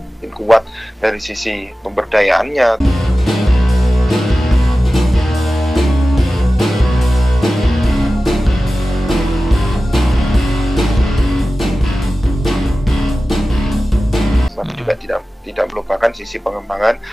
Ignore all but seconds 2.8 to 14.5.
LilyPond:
<<
  \new Staff \with { instrumentName = "Tonewheel organ" } { \time 4/4 \key des \mixolydian \tempo 4 = 144 <ces' ges' ces'' ges''>1~ | <ces' ges' ces'' ges''>4. <bes ees' bes' ees''>4. <des' aes' des'' aes''>4 | <ces' ges' ces'' ges''>1 | <f' aes' des'' f''>4. <des' ges' des'' ges''>4. <b e' b' e''>4 |
<f' aes' des'' f''>2 <des' ges' des'' ges''>4 <f' aes' des'' f''>4 | r1 | r1 | }
  \new Staff \with { instrumentName = "Overdriven electric guitar" } { \clef bass \time 4/4 \key des \mixolydian <f c' f'>8 <ces ges>8 <aes ees' aes'>8 <ces ges ces'>4. <aes ees' aes'>8 <ees bes ees'>8 | <ces ges ces'>8 <ces ges>8 <ces ges>8 <ees bes ees'>4. <des aes des'>4 | <f c' f'>8 <ces ges>8 <aes ees' aes'>8 <ces ges ces'>4. <aes ees' aes'>8 <ees bes ees'>8 | <des, aes, des>8 <des, aes,>8 <des, aes,>8 <ges, des ges>4. <e, b, e>4 |
<g, d g>8 <des, aes,>8 <ces ges ces'>8 <des, aes, des>8 <ges, des ges>4 <aes, ees aes>8 <des, aes, des>8 | <ges, des ges>8 <ges, des>8 <ges, des>8 <ges, des ges>8 <ges, des>8 <ges, des>8 <ges, des ges>8 <ges, des>8 | <des, aes, des>8 <des, aes,>8 <des, aes,>8 <des, aes, des>8 <des, aes,>8 <des, aes,>8 <des, aes, des>8 <ces ges ces'>8 | }
  \new Staff \with { instrumentName = "Sub bass" } { \clef bass \time 4/4 \key des \mixolydian f,8 ces,8 aes,8 ces,4. aes,8 ees,8 | ces,8 ces,8 ces,8 ees,4. des,4 | f,8 ces,8 aes,8 ces,4. aes,8 ees,8 | des,,8 des,,8 des,,8 ges,,4. e,,4 |
g,,8 des,,8 ces,8 des,,8 ges,,4 aes,,8 des,,8 | ges,,8 ges,,8 ges,,8 ges,,8 ges,,8 ges,,8 ges,,8 ees,,8 | des,,8 des,,8 des,,8 des,,8 des,,8 aes,,8 aes,,8 ces,8 | }
  \new DrumStaff \with { instrumentName = "Drums" } \drummode { \time 4/4 <hho bd>8. sn16 <hho sn>8 bd8 hho4 <hho sn>8 bd8 | <hho bd>8. sn16 <hho sn>8 bd8 hho4 <hho sn>4 | <hho bd>4 <hho sn>8 bd8 hho4 <hho sn>16 sn16 bd8 | <hho bd>4 <hho sn>8 bd8 hho4 <hho sn>4 |
<hho bd>4 <hho sn>8 bd8 <hho bd>4 <hho sn>16 sn16 bd8 | <hho bd>8 hho8 <hho sn>8 <hho bd>8 hho8 <hho bd>8 <hho sn>8 <hho bd>8 | <hho bd>8 hho8 <hho sn>8 <hho bd>8 hho8 <hho bd>8 <hho sn>8 <hho bd>8 | }
>>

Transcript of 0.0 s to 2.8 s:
kuat dari sisi pemberdayaannya